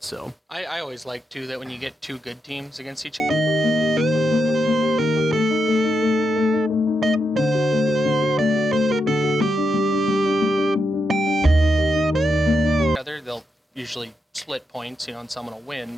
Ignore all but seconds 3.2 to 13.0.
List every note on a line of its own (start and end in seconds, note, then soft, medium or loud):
3.20 3.32 D3 soft
3.20 3.32 A3 soft
3.20 3.32 D4 soft
3.20 3.32 F#4 soft
3.20 3.32 A4 soft
3.30 3.95 D#3 soft
3.30 4.00 D#5 medium
3.47 3.79 G4 soft
3.63 4.30 A#3 soft
3.81 4.13 G4 soft
3.97 4.97 D#3 soft
3.97 5.02 C5 medium
4.14 4.46 G4 soft
4.31 4.64 A#3 soft
4.48 4.81 G4 soft
4.65 5.31 A#3 soft
4.82 5.15 G4 soft
4.98 5.32 D#3 soft
4.98 5.32 A#4 medium
5.16 5.33 G4 soft
5.33 5.66 A3 soft
5.33 6.65 A4 medium
5.50 5.83 D#4 soft
5.68 6.01 A3 soft
5.84 6.17 D#4 soft
6.02 6.34 A3 soft
6.19 6.52 D#4 soft
6.36 6.68 A3 medium
6.53 6.85 D#4 soft
6.70 7.02 A3 soft
6.87 7.19 D#4 soft
7.03 7.36 A3 soft
7.03 7.12 D#5 medium
7.20 7.37 D#4 soft
7.36 8.04 D3 soft
7.36 8.38 C5 medium
7.55 7.86 F#4 soft
7.72 8.37 A3 soft
7.88 8.21 F#4 soft
8.05 9.06 D3 soft
8.22 8.54 F#4 soft
8.39 8.71 A3 medium
8.39 8.72 D5 medium
8.56 8.89 F#4 soft
8.72 9.39 A3 soft
8.72 8.89 C5 medium
8.90 9.22 F#4 soft
8.90 8.97 A#4 medium
9.07 9.40 D3 soft
9.07 9.41 A4 medium
9.24 9.40 F#4 soft
9.41 9.72 G3 soft
9.41 10.73 G4 medium
9.57 9.90 D4 soft
9.74 10.06 G3 soft
9.91 10.24 D4 soft
10.08 10.40 G3 soft
10.25 10.56 D4 soft
10.42 10.74 G3 soft
10.58 10.92 D4 soft
10.75 11.08 G3 soft
10.93 11.25 D4 soft
11.10 11.43 G3 soft
11.10 11.46 G5 medium
11.26 11.43 D4 soft
11.44 12.95 D#2 medium
11.44 12.95 D#3 medium
11.44 12.09 D#5 medium
11.61 11.94 D#4 soft
11.78 12.78 G4 soft
11.95 12.28 D#4 soft
12.12 12.95 A#4 soft
12.12 12.87 D5 medium
12.29 12.62 D#4 soft
12.46 12.95 A#3 medium
12.63 12.95 D#4 soft
12.80 12.95 G4 soft
12.87 12.95 C5 medium